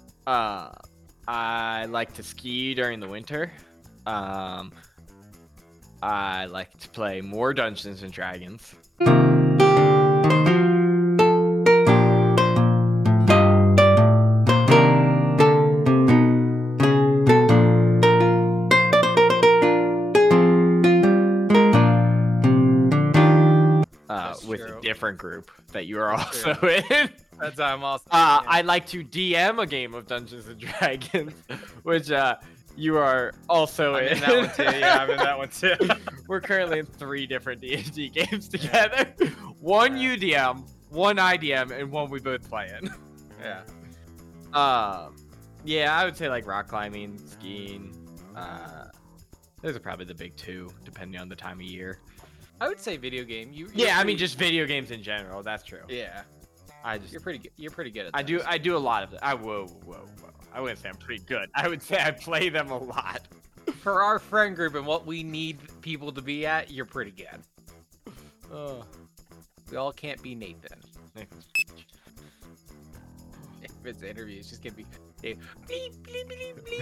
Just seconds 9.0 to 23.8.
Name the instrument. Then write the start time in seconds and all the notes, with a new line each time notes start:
hollow-body jazz guitar
Already playing: F4
9.06 C3 D#3 A#3
9.60 G4
9.77 D3
10.24 D#3
10.30 C5
10.46 F3 F4 F#4
11.19 A4
11.66 A#4
11.87 A#2 F3 D4 G4
12.38 C5
12.56 A#2
13.05 A2
13.28 G2 F4 G4 D#5
13.78 D5
13.97 A2
14.47 A#2 C5
14.68 C3 D#3 A#3 D4 A#4
15.38 D3 A4
15.86 C3
16.08 B2 B3 D#4
16.80 C#3 G#4
17.27 B2 A4
17.49 A#2 F3 D4
18.03 A#4
18.20 F4
18.71 C5
18.93 D5
19.03 C5
19.17 A#4
19.30 C5
19.43 A#4
19.62 D4 F4
20.15 G#4
20.31 F3 C4
20.84 F4
21.03 G3
21.50 G#3
21.54 A#4
21.73 A#2 F3 D4 F4
22.44 C3
22.92 D3
23.14 D#3 D4 F4 G4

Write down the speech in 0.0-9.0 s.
Uh I like to ski during the winter. Um I like to play more Dungeons and Dragons